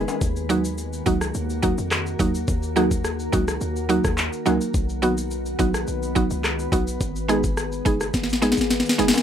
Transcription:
Already playing: D#3 G#3 B3 G#4 B4
0.08 high timbale, maracas, shaker
0.21 D#2 A#3 F#4 A#4, kick, shaker, maracas
0.36 maracas, shaker
0.49 F#3 A#3 D#4 F#4, closed hi-hat, shaker
0.65 maracas, shaker
0.78 shaker, maracas
0.93 maracas, shaker
1.06 C#2 F#3 A#3 D#4 F#4, kick, closed hi-hat, shaker, maracas
1.21 cross-stick, shaker, maracas
1.34 D#2, shaker, maracas
1.50 shaker, maracas
1.62 F#3 A#3 D#4 F#4, kick, closed hi-hat, shaker
1.78 F2, shaker, maracas
1.91 cross-stick, clap, shaker, maracas
2.06 maracas, shaker
2.19 D#2 F#3 A#3 D#4 F#4, kick, closed hi-hat, maracas, shaker
2.35 maracas, shaker
2.47 D#2, kick, maracas, shaker
2.62 maracas, shaker
2.76 F#3 A#3 D#4 F#4, cross-stick, closed hi-hat, shaker
2.91 kick, maracas, shaker
3.04 cross-stick, maracas, shaker
3.19 maracas, shaker
3.32 C#2 F#3 A#3 D#4 F#4, kick, closed hi-hat, high timbale, maracas, shaker
3.48 cross-stick, maracas, shaker
3.61 D#2, maracas, shaker
3.76 maracas, shaker
3.89 F#3 A#3 D#4 F#4, closed hi-hat, shaker
4.04 D#2, kick, cross-stick, maracas, shaker
4.17 clap, maracas, shaker
4.33 maracas, shaker
4.46 C#2 F#3 A#3 D#4 F#4, closed hi-hat, high timbale, maracas, shaker
4.61 maracas, shaker
4.74 B1 D#3 B3 F#4 B4, kick, maracas, shaker
4.89 maracas, shaker
5.02 F#3 B3 D#4 F#4, closed hi-hat, shaker
5.18 maracas, shaker
5.31 shaker, maracas
5.46 maracas, shaker
5.59 A#1 F#3 B3 D#4 F#4, kick, closed hi-hat, maracas, shaker
5.74 cross-stick, maracas, shaker
5.87 B1, maracas, shaker
6.03 maracas, shaker
6.15 F#3 B3 D#4 F#4, kick, closed hi-hat, shaker
6.30 C#2, maracas, shaker
6.44 cross-stick, clap, maracas, shaker
6.59 shaker, maracas
6.72 B1 F#3 B3 D#4 F#4, kick, closed hi-hat, maracas, shaker
6.87 maracas, shaker
7.01 G#1 D#3 G#3 G#4, kick, maracas, shaker
7.16 maracas, shaker
7.28 G#3 B3 D#4 G#4, cross-stick, closed hi-hat, maracas, shaker
7.44 kick, maracas, shaker
7.57 cross-stick, maracas, shaker
7.72 maracas, shaker
7.85 F#1 G#3 B3 D#4 G#4, kick, closed hi-hat, maracas, shaker
8.00 cross-stick, maracas, shaker
8.14 G#1, kick, snare, shaker, maracas
8.23 snare
8.29 snare, maracas, shaker
8.42 G#3 B3 D#4 G#4, snare, closed hi-hat, maracas, shaker
8.52 snare
8.57 G#1, maracas, shaker
8.61 snare
8.70 snare, maracas, shaker
8.80 snare
8.86 snare, maracas, shaker
8.98 F#1 G#3 B3 D#4 G#4, snare, closed hi-hat, maracas, shaker
9.08 snare
9.14 snare, high timbale, maracas, shaker

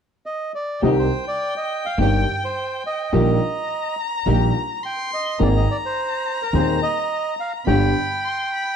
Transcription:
0.26 D#5
0.55 D5
0.82 C2 C3 D#3 G3 C4 D#4 G4 D#5 G5
0.99 C5
1.28 D5
1.57 D#5
1.85 F5
1.98 G1 G2 D#3 G3 C4 D#4 G4 G5
2.45 C5
2.87 D#5
3.13 A#1 A#2 D#3 G3 A#3 D#4 G4 A#5
4.26 A#1 A#2 D#3 G3 A#3 D#4 G4
4.83 G5 C6
5.14 D#5
5.39 G#1 G#2 D#3 A#3 C4 G#4 D5 A#5
5.56 D#5
5.71 D5
5.86 C5
6.42 A#4
6.53 D#1 D#2 D#3 A#3 C4 G#4 C5
6.83 D#5
7.40 F5
7.67 G1 G2 D3 G3 B3 D4 G4 G5 B5
8.25 C6
8.53 B5

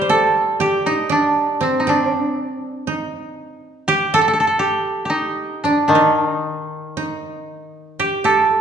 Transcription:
Already playing: G3 G4
0.01 C5
0.09 A4
0.60 G4
0.86 D#4
1.09 D4
1.61 C4
1.80 D#4
1.87 C4 D4
2.05 C#4
2.16 D4
2.87 D#4
3.88 G4
4.14 A4
4.21 A4
4.28 A4
4.33 A4
4.40 A4
4.47 A4
4.59 G4
5.05 G4
5.10 D#4
5.64 D4
5.88 D#3 D4
5.95 D#4
6.25 D#4
6.97 D#4
7.99 G4
8.24 G4 A4
8.46 A4

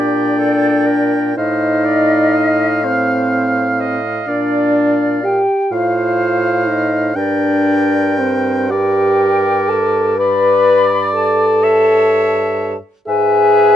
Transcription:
Already playing: A#2 D4 G4 D5 G5
0.39 A4
0.86 A#4
1.37 A2 D#4 C5 D#5 F5
1.85 D5
2.35 D#5
2.83 C4 C5 F5
3.31 F5
3.80 D#5
4.28 A#2 D4 D5
5.24 G4 G5
5.71 A2 F4 C5 F5
6.67 D#4 D#5
7.16 G2 D4 A#4 D5 G5
8.19 C4 C5
8.71 G4 A#4 D5 G5
9.69 A4 A5
10.18 B4 D5 B5
11.15 A4 A5
11.63 C#5 E5
13.07 G#2 G#4 B4 E5 G#5

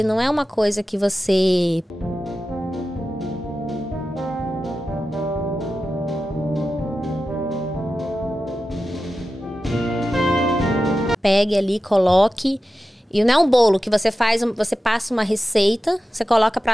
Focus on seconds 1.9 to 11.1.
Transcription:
2.01 A#1 F3, concert bass drum
2.24 A#3 D4 F4 A#4, snare
2.48 F2 C4, concert bass drum
2.72 A#3 D4 F4 A#4, snare
2.96 D2 A#3, concert bass drum
3.20 A#3 F4 A#4, snare
3.43 D2 A#3, concert bass drum
3.68 A#3 F4 A#4, snare
3.91 D#2 D#4, concert bass drum
4.15 A#3 C4 D#4 G4 A#4, snare
4.39 A#1, concert bass drum
4.63 A#3 D#4 G4 A#4, snare
4.87 D#2 G3, concert bass drum
5.11 G3 A#3 D#4 G4 A#4, snare
5.35 A#1, concert bass drum
5.59 A3 A#3 D#4 G4 A#4, snare
5.83 D#2 G3, concert bass drum
6.07 G3 C4 G4 C5, snare
6.30 D#2 D4, concert bass drum
6.54 G3 C4 G4 C5, snare
6.78 D#2 C4, concert bass drum
7.02 G3 C4 G4 C5, snare
7.26 D#2 G3, concert bass drum
7.50 G3 C4 G4 C5, snare
7.74 F2 A3, concert bass drum
7.98 C4 F4 C5, snare
8.22 C2, concert bass drum
8.46 C4 F4 C5, snare
8.69 F2, concert bass drum, snare
8.93 C4 F4 C5
9.17 C2, concert bass drum, snare
9.41 C4 F4 G4 G5
9.64 A#2 F3 D4 F4 F5, concert bass drum, snare, crash
9.88 F3 A#3 D4
10.01 snare
10.12 F2 F4 C5 C6, concert bass drum, snare
10.36 F3 A#3 D4, snare
10.48 snare
10.60 D2 A#3 G4 A#4 A#5, concert bass drum, snare
10.84 F3 A#3 D4, snare
10.96 snare
11.08 D2 F4 A#4 A#5, concert bass drum, snare

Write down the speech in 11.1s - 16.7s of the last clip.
pegue ali, coloque e não é um bolo que você faz, você passa uma receita, você coloca pra